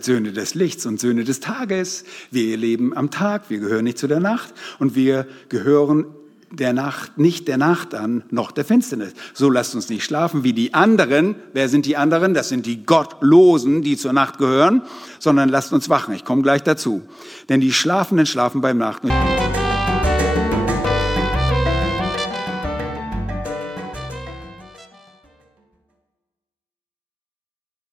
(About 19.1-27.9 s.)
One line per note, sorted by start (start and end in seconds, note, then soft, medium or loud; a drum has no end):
19.10 19.32 C3 loud
19.10 19.32 C4 medium
19.10 19.22 C5 loud
19.10 19.32 C5 medium
19.20 19.97 G1 loud
19.20 19.38 C5 loud
19.20 cowbell medium
19.20 high conga medium
19.20 low timbale medium
19.20 low agogo medium
19.20 maracas soft
19.37 19.64 F#3 medium
19.37 19.64 F#4 medium
19.37 19.47 B4 medium
19.37 19.64 F#5 medium
19.37 cowbell medium
19.37 high conga medium
19.37 maracas medium
19.54 20.01 G4 loud
19.54 cowbell loud
19.54 high conga soft
19.54 low agogo loud
19.54 claves medium
19.54 maracas medium
19.70 19.84 G3 medium
19.70 19.84 G4 medium
19.70 19.84 G5 medium
19.70 high conga soft
19.70 maracas soft
19.87 20.00 F#3 medium
19.87 20.00 F#4 medium
19.87 20.01 F#5 medium
19.87 cowbell medium
19.87 high conga loud
19.87 low agogo medium
19.87 maracas soft
20.03 20.48 D2 loud
20.03 20.30 D3 loud
20.03 20.30 D4 medium
20.03 20.65 F#4 medium
20.03 20.30 D5 medium
20.03 cowbell medium
20.03 high conga soft
20.03 maracas medium
20.19 cowbell loud
20.19 high conga medium
20.19 high timbale medium
20.19 low agogo loud
20.19 claves medium
20.19 maracas loud
20.35 20.62 A3 medium
20.35 20.63 A4 medium
20.35 20.63 A5 medium
20.35 high bongo medium
20.35 high conga medium
20.35 high timbale medium
20.35 low agogo medium
20.35 maracas soft
20.51 20.80 G1 loud
20.51 cowbell medium
20.51 low bongo loud
20.51 low timbale loud
20.51 low agogo medium
20.51 maracas soft
20.68 20.81 D4 medium
20.68 20.82 D5 medium
20.68 20.82 D6 medium
20.68 low bongo loud
20.68 low conga medium
20.68 low timbale medium
20.68 low agogo loud
20.68 claves medium
20.68 maracas medium
20.84 21.29 G1 medium
20.84 21.11 D3 medium
20.84 21.11 D4 medium
20.84 21.37 B4 loud
20.84 21.11 D5 loud
20.84 cowbell loud
20.84 high conga soft
20.84 low agogo medium
21.01 cowbell medium
21.01 high conga soft
21.16 21.44 F#3 medium
21.16 21.44 F#4 medium
21.16 21.44 F#5 medium
21.16 cowbell medium
21.16 high conga loud
21.16 low agogo loud
21.16 claves medium
21.32 21.78 C2 loud
21.32 21.53 D5 loud
21.32 cowbell medium
21.32 high conga soft
21.32 low agogo loud
21.49 21.63 B3 medium
21.49 21.63 B4 medium
21.49 22.02 C5 loud
21.49 21.63 B5 medium
21.49 cowbell loud
21.49 high conga soft
21.66 21.92 E3 loud
21.66 21.93 E4 loud
21.66 21.93 E5 loud
21.66 low agogo loud
21.66 claves medium
21.81 22.10 G1 loud
21.81 cowbell medium
21.81 high conga medium
21.81 low timbale medium
21.81 low agogo medium
21.98 22.25 F#3 medium
21.98 22.25 F#4 medium
21.98 22.16 D5 loud
21.98 22.25 F#5 medium
21.98 cowbell medium
21.98 high conga medium
22.14 22.24 D5 loud
22.14 cowbell loud
22.14 high conga soft
22.14 low agogo loud
22.14 claves medium
22.30 22.44 G3 medium
22.30 22.44 G4 medium
22.30 22.67 B4 loud
22.30 22.44 G5 medium
22.30 high conga soft
22.46 22.61 F#3 medium
22.46 22.61 F#4 medium
22.46 22.61 F#5 medium
22.46 cowbell medium
22.46 high conga loud
22.46 low agogo loud
22.63 23.09 D2 loud
22.63 22.90 D3 medium
22.63 22.90 D4 medium
22.63 22.97 A4 medium
22.63 22.91 D5 loud
22.63 cowbell medium
22.63 high conga soft
22.79 cowbell loud
22.79 high conga soft
22.79 low conga medium
22.79 low agogo loud
22.79 claves medium
22.95 23.23 A3 medium
22.95 23.23 A4 medium
22.95 23.23 A5 medium
22.95 high conga soft
22.95 low agogo medium
23.11 23.41 G1 loud
23.11 cowbell medium
23.11 high conga medium
23.11 low timbale medium
23.11 low agogo medium
23.28 23.43 D4 medium
23.28 23.43 D5 medium
23.28 23.43 D6 medium
23.28 high conga medium
23.28 low agogo loud
23.28 claves medium
23.44 23.72 D3 loud
23.44 23.72 D4 medium
23.44 23.91 B4 loud
23.44 23.72 D5 medium
23.44 cowbell loud
23.44 high conga soft
23.44 low agogo loud
23.44 maracas medium
23.61 cowbell medium
23.61 high conga soft
23.61 maracas soft
23.77 24.04 F#3 medium
23.77 24.05 F#4 medium
23.77 24.05 F#5 medium
23.77 cowbell medium
23.77 high conga loud
23.77 low agogo loud
23.77 claves medium
23.77 maracas soft
23.93 24.39 C2 loud
23.93 24.10 D5 loud
23.93 cowbell medium
23.93 high conga soft
23.93 low agogo loud
23.93 maracas medium
24.10 24.24 B3 medium
24.10 24.24 B4 medium
24.10 24.62 C5 loud
24.10 24.24 B5 medium
24.10 cowbell loud
24.10 high conga soft
24.10 maracas loud
24.26 24.53 E3 loud
24.26 24.53 E4 loud
24.26 24.53 E5 loud
24.26 high conga soft
24.26 low agogo loud
24.26 claves medium
24.42 24.71 G1 loud
24.42 cowbell medium
24.42 high conga medium
24.42 low agogo medium
24.42 maracas soft
24.58 24.86 F#3 medium
24.58 24.86 F#4 medium
24.58 24.76 D5 loud
24.58 24.86 F#5 medium
24.58 cowbell medium
24.58 high conga medium
24.58 maracas medium
24.74 24.85 E5 loud
24.74 cowbell loud
24.74 high conga soft
24.74 low agogo loud
24.74 claves medium
24.74 maracas medium
24.91 25.05 G3 medium
24.91 25.05 G4 medium
24.91 25.27 D5 loud
24.91 25.05 G5 medium
24.91 high conga soft
24.91 maracas soft
25.07 25.21 F#3 medium
25.07 25.21 F#4 medium
25.07 25.21 F#5 medium
25.07 cowbell medium
25.07 high conga loud
25.07 low agogo medium
25.23 25.69 D2 loud
25.23 25.50 D3 loud
25.23 25.50 D4 loud
25.23 25.57 C5 loud
25.23 25.51 D5 loud
25.23 cowbell medium
25.23 high conga soft
25.23 high timbale loud
25.23 maracas medium
25.40 cowbell loud
25.40 high conga soft
25.40 low conga medium
25.40 high timbale medium
25.40 low agogo loud
25.40 claves medium
25.40 maracas loud
25.56 25.83 A3 medium
25.56 25.83 A4 medium
25.56 25.83 A5 medium
25.56 high conga soft
25.56 low timbale loud
25.56 low agogo medium
25.72 26.01 D2 loud
25.72 cowbell medium
25.72 high conga medium
25.72 low timbale medium
25.72 low agogo medium
25.72 maracas soft
25.88 26.02 D4 medium
25.88 26.02 D5 medium
25.88 26.02 D6 medium
25.88 high conga medium
25.88 low timbale loud
25.88 low agogo loud
25.88 claves medium
25.88 maracas medium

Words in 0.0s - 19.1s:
Söhne des Lichts und Söhne des Tages. Wir leben am Tag, wir gehören nicht zu der Nacht und wir gehören der Nacht, nicht der Nacht an, noch der Finsternis. So lasst uns nicht schlafen wie die anderen. Wer sind die anderen? Das sind die Gottlosen, die zur Nacht gehören, sondern lasst uns wachen. Ich komme gleich dazu. Denn die Schlafenden schlafen bei Nacht und